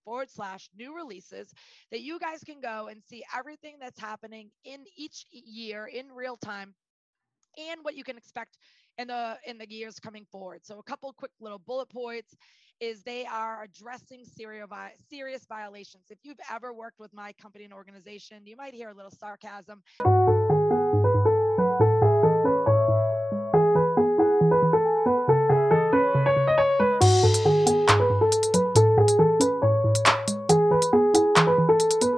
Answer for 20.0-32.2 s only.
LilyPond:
<<
  \new Staff \with { instrumentName = "Soft synth lead" } { \time 4/4 \key gis \phrygian \tempo 4 = 138 r4. fis''8 r4 gis''8 fis''8 | r8 e''8 dis''8 cis''8 e''2 | r4. fis''8 r4 gis''8 fis''8 | r8 e''8 dis''8 cis''4. r4 |
r1 | r1 | r1 | }
  \new Staff \with { instrumentName = "Upright piano" } { \time 4/4 \key gis \phrygian fis'8 a'8 gis'8 gis'8. b'8 a'8. b'8 | a'8 gis'8 a'8 b'8 cis''2 | gis'8 b'8 gis'8 gis'8. b'8 a'8. b'8 | a'8 gis'8 a'8 b'8. cis''8 dis''16 cis''8 b'8 |
fis'8 a'8 gis'8 gis'8. b'8 a'8. b'8 | a'8 gis'8 a'8 b'8 cis''2 | gis'8 b'8 gis'8 gis'8. b'8 a'8. b'8 | }
  \new Staff \with { instrumentName = "Synth pluck" } { \clef bass \time 4/4 \key gis \phrygian gis,8 gis,8 dis8 b8 gis,8 gis,4 fis8 | a,8 a,8 e8 cis'8 a,8 a,4 gis8 | e8 e8 b8 e'8 e8 e4 b8 | cis8 cis8 e8 cis'8 cis8 cis4 gis8 |
gis,8 gis,8 dis8 b8 gis,8 gis,4 fis8 | a,8 a,8 e8 cis'8 a,8 a,4 gis8 | e8 e8 b8 e'8 e8 e4 b8 | }
  \new DrumStaff \with { instrumentName = "Drums" } \drummode { \time 4/4 r4 r4 r4 r4 | r4 r4 r4 r4 | r4 r4 r4 r4 | r4 r4 r4 r4 |
<cymc hh>8. hh16 r8 hh8 <hc hh>4 hh16 hh16 hh8 | hh8. hh16 r8 hh8 r8. hh16 <hc hh>8 hh8 | hh8. hh16 r8 hh8 <hc hh>4 hh16 hh16 hh8 | }
>>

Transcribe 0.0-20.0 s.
forward slash new releases that you guys can go and see everything that's happening in each year in real time and what you can expect in the in the years coming forward. So a couple quick little bullet points is they are addressing serious violations. If you've ever worked with my company and organization, you might hear a little sarcasm